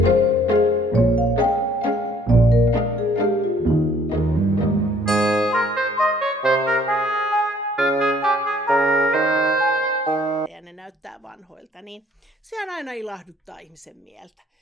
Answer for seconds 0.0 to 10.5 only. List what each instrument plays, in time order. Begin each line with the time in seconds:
0.06 viola section G#3, violin section F4 F5, marimba C5
0.50 viola section G#3, violin section F4 F5, marimba G#4
0.95 double bass section A#1, cello section A#2, marimba C#5
1.18 marimba F5
1.39 viola section G#3, violin section C#4 F5, marimba G5
1.84 viola section G#3, violin section C#4 F5, marimba F5
2.29 double bass section A#1, cello section A#2, marimba D5
2.52 marimba A#4
2.75 viola section G#3, violin section D4 F5
2.98 marimba G#4
3.20 viola section G#3, violin section D4 F5, marimba G4
3.44 marimba F4
3.67 cello section D#2, double bass section D#2, marimba D#4
4.14 cello section D#2, viola section G#3, violin section A#3 D#5
4.37 cello section G2
4.61 double bass section D#2, cello section G#2, viola section G3, violin section A#3 D#5
5.07 bassoon G#2, oboe G#4, triangle
5.53 oboe A#4, flute C6
5.77 oboe C5
5.97 oboe D#5, flute C6
6.21 oboe C#5
6.44 bassoon C3, oboe C5
6.67 oboe A#4
6.88 oboe G#4, flute G#5
7.32 flute G#5
7.78 bassoon C#3, oboe F4
8.00 oboe G#4
8.22 oboe G4, flute G#5
8.46 oboe G#4
8.67 bassoon C#3, oboe A#4, flute A#5
9.13 bassoon D#3, oboe C5
9.60 flute G#5
10.06 bassoon D#3, flute G5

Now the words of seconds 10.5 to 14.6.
ja ne näyttää vanhoilta, niin se on aina ilahduttaa ihmisen mieltä.